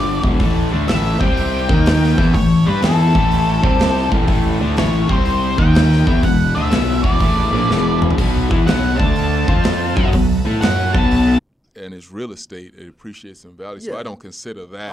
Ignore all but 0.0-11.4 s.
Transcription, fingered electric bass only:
Already playing: G1
0.23 E1
0.40 A1
0.73 D2
0.89 A1
1.21 C2
1.69 D#2
2.18 E2
2.34 A1
2.67 G2
2.83 E2
3.15 A1
3.64 C2
4.12 A1
4.28 A1
4.61 D2
4.78 A1
5.09 C2
5.58 D#2
6.07 E2
6.23 E1
6.56 D2
6.72 B1
7.04 E1
7.21 A1
7.52 A#1
7.69 E1
8.18 B1
8.51 E2
8.66 B1
8.99 D2
9.48 F2
9.97 F#2
10.14 B1
10.46 A2
10.62 F#2
10.95 B1

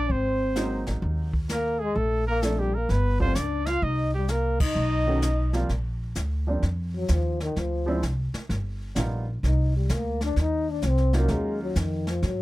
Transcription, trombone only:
Already playing: D4
0.11 C4
1.52 A#3
1.82 G#3
1.97 A3
2.28 A#3
2.45 A3
2.61 G3
2.76 A#3
2.91 B3
3.23 C4
3.39 D4
3.69 F4
3.85 D#4
4.16 G3
4.31 A#3
4.62 D#4
6.96 F#3
7.12 F3
7.42 D#3
7.59 F3
9.46 D#4
9.76 G3
9.93 A#3
10.24 D4
10.40 D#4
10.70 D4
10.87 C4
11.16 A#3
11.32 G#3
11.62 F#3
11.79 D#3
12.09 F3
12.26 F#3

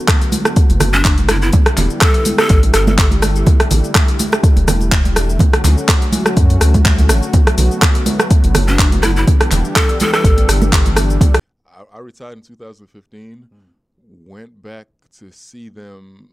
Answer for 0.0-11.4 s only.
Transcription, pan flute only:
0.94 D4
1.29 E4
1.42 E4
2.01 A4
2.39 A4
2.75 A4
2.88 A4
2.99 A4
8.68 D4
9.03 E4
9.17 E4
9.76 A4
10.01 A4
10.13 A4

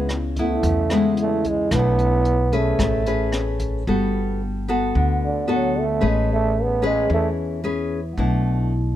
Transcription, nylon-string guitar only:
Already playing: C#3
0.39 B3 E4
0.64 C#3
0.92 G#3 B3 E4
1.72 B2 A3 D4 E4
2.53 C#4 G#4 B4
2.79 A3
3.06 C#4 G#4 B4
3.87 G3 B3 F#4 A4
4.68 B3 F#4 A4
4.96 D3
5.48 B3 F#4 A4
6.01 A3 C#4 G#4 B4
6.82 C#4 G#4 B4
7.10 E3
7.64 C#4 G#4 B4
8.17 B2 A3 D4 E4

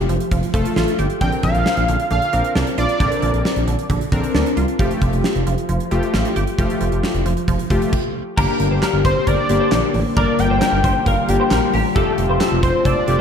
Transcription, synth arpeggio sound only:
0.09 F3
0.32 F3
0.54 F3
0.76 F4
0.99 G4
1.21 D3
1.44 D3
1.88 D3
2.11 D3
2.33 D3
2.55 D4
2.78 F4
3.00 D3
3.23 D3
3.67 D3
3.90 D3
4.12 D3
4.35 D4
4.57 F4
4.79 F3
5.02 F3
5.47 F3
5.69 F3
5.91 F3
6.14 F4
6.36 G4
6.59 F3
6.81 F3
7.26 F3
7.48 F3
7.71 F3

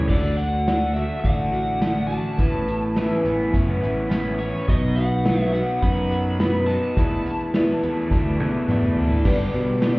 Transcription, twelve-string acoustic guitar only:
Already playing: G3 C#4 E4
0.11 D3 A3 D4 F#4
0.39 A3 D4 F#4
0.67 D3 A3 D4 F#4
0.96 A3 D4 F#4
1.25 D3 A3 D4 F#4
1.51 A3 D4 F#4
1.81 D3 A3 D4 F#4
2.08 A3 D4 F#4
2.36 A2 E3 B3 C#4 E4
2.66 B3 C#4 E4
2.97 A2 E3 B3 C#4 E4
3.25 B3 C#4 E4
3.52 E3 B3 C#4 E4
3.82 B3 C#4 E4
4.08 A2 E3 B3 C#4 E4
4.38 B3 C#4 E4
4.67 B2 F#3 B3 D#4 F#4
4.97 B3 D#4 F#4
5.24 B2 F#3 B3 D#4 F#4
5.53 B3 D#4 F#4
5.82 F#3 B3 D#4 F#4
6.10 B3 D#4 F#4
6.40 B2 F#3 B3 D#4 F#4
6.68 B3 D#4 F#4
6.97 E2 B2 E3 A3 D4 E4
7.24 E3 A3 D4 E4
7.55 E2 B2 E3 A3 D4 E4
7.83 E3 A3 D4 E4
8.12 E3 A3 D4 E4
8.41 E3 A3 D4 E4
8.69 E2 B2 E3 A3 D4 E4
8.98 E3 A3 D4 E4
9.26 G2 D3 G3 B3 D4 G4
9.56 G3 B3 D4 G4
9.84 G2 D3 G3 B3 D4 G4

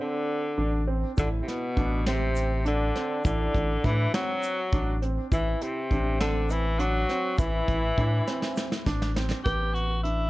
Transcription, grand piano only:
0.00 C4
0.58 D4
0.87 C4
1.17 E4
1.77 D4
2.06 C4
2.65 D4
2.95 C4
3.25 E4
3.84 D4
4.13 C4
4.73 D4
5.02 C4
5.32 E4
5.91 D4
6.20 C4
6.79 D4
7.09 C4
7.39 E4
7.98 D4
8.27 C4
8.86 D4
9.16 C4
9.45 B3
10.04 D4

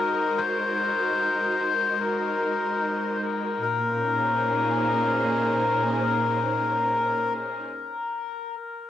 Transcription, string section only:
Already playing: G#3 D#4 F#4 A#4 D#5
3.62 A#2
3.77 A#3
3.90 C#4
3.99 D#4
4.13 G#4
4.27 C5

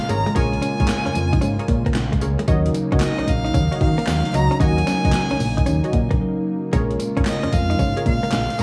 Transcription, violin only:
Already playing: F5
0.10 A#5
0.37 G#5
3.03 D#5
3.29 F5
3.82 F5
4.35 A#5
4.61 G#5
7.28 D#5
7.54 F5
8.07 F5

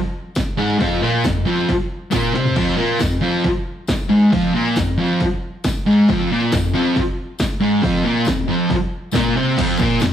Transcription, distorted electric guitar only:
0.58 G#2 G#3
0.79 F2 F3
1.02 A#2 A#3
1.25 F2
1.46 F2 F3
2.11 A#2 A#3
2.33 C3 C4
2.56 F2 F3
2.77 A#2 A#3
2.99 F2
3.21 F2 F3
4.09 G#2 G#3
4.31 F2 F3
4.54 A#2 A#3
4.75 F2
4.98 F2 F3
5.87 G#2 G#3
6.10 F2 F3
6.32 A#2 A#3
6.52 F2
6.73 F2 F3
7.60 G#2 G#3
7.82 F2 F3
8.04 A#2 A#3
8.27 F2
8.48 F2 F3
9.13 A#2 A#3
9.36 C3 C4
9.56 F2 F3
9.78 A#2 A#3
10.01 F2

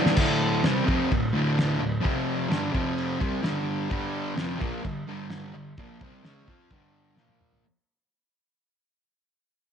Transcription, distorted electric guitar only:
Already playing: D2 A2 D3
0.16 D2 A2 D3
0.64 C3 G3 C4
0.85 F2 C3 F3
1.12 D2 A2
1.33 D2 A2 D3
1.79 D2 A2
2.01 F2 C3 F3
2.49 G2 D3 G3
2.72 F2 C3 F3
3.20 C3 G3 C4
3.43 G2 D3 G3
3.90 G2 D3 G3
4.36 F2 C3 F3
4.58 A#2 F3 A#3
4.84 G2 D3
5.08 G2 D3 G3
5.54 G2 D3
5.79 A#2 F3 A#3
6.01 C3 G3 C4
6.24 C#3 G#3 C#4
6.47 F3 C4 F4
6.71 G2 D3 G3
7.16 A#2 F3 A#3

